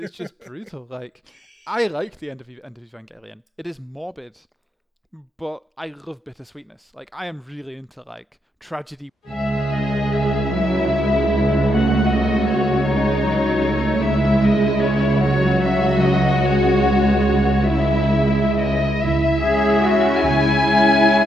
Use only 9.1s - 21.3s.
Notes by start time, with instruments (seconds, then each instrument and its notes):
9.28 double bass section C#2, cello section C#2, viola section G#3, violin section G#4 E5
9.70 violin section D#5
10.12 violin section E5
10.53 viola section F#3, violin section E4
10.92 viola section G#3
11.32 viola section G#3
11.71 viola section A3, violin section F#4 F#5
12.10 violin section D#5
12.49 violin section C#5
12.87 viola section G#3, violin section D#4
13.26 viola section F#3
13.64 viola section A3
14.03 cello section C#2, double bass section C#2, viola section G#3, violin section E4 E5
14.42 violin section D#5
14.83 violin section C#5
15.22 viola section F#3, violin section F#4 C#5
15.61 violin section E5
16.01 violin section D#5
16.42 viola section G#3, violin section C#5
17.69 viola section G#3, violin section E4 E5
18.58 violin section D#5
19.02 double bass section C#2, cello section E4, violin section E5
19.43 viola section G#3 C#4, violin section E4 G#4, cello section G#4
19.84 cello section F#4
20.23 double bass section C#2, cello section E4, violin section G#5
20.65 viola section G#3 C#4, violin section E4 G#4